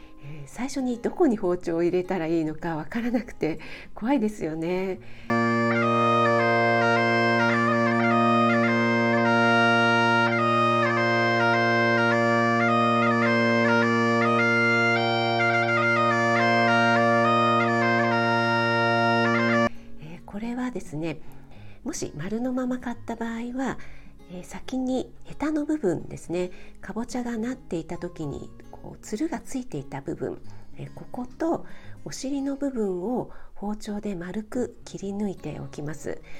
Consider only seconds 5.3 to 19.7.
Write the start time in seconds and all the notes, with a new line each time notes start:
Already playing: A#2 A#3 D5
5.71 F5 G5
5.82 D#5
6.25 D5
6.39 C5
6.81 A#4
6.96 C5
7.39 A#4
7.50 D5 F5
7.68 D#5
7.72 D5
7.86 C5
7.91 D5
8.00 F5 G5
8.11 D#5
8.49 F5
8.53 D5
8.63 F5
8.68 C5
9.13 D5
9.17 C5
9.25 A#4
10.27 G5
10.31 F5
10.39 D#5
10.82 C5 D5
10.90 D5
10.97 C5
11.40 A#4
11.53 C5
11.97 A#4
12.11 D5
12.60 F5
12.68 D#5
13.02 F5
13.07 D#5
13.11 D5
13.22 C5 F5
13.65 A#4 D5
13.82 D5
14.21 D#5 F5
14.39 F5
14.96 G5
15.39 F5
15.50 F5 G5
15.63 G5
15.68 F5
15.77 D#5
15.82 F5
15.96 D#5
16.11 D5
16.36 C5 F5
16.68 A#4
16.96 D5
17.24 D#5
17.60 D#5 F5
17.68 D5
17.82 C5
17.99 D5
18.03 C5
18.11 A#4
19.25 D5
19.35 C5 F5
19.49 D5 F5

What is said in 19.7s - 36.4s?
えー、これはですねもし丸のまま買った場合は、えー、先にヘタの部分ですねかぼちゃがなっていた時にこうつるがついていた部分えこことお尻の部分を包丁で丸く切り抜いておきます。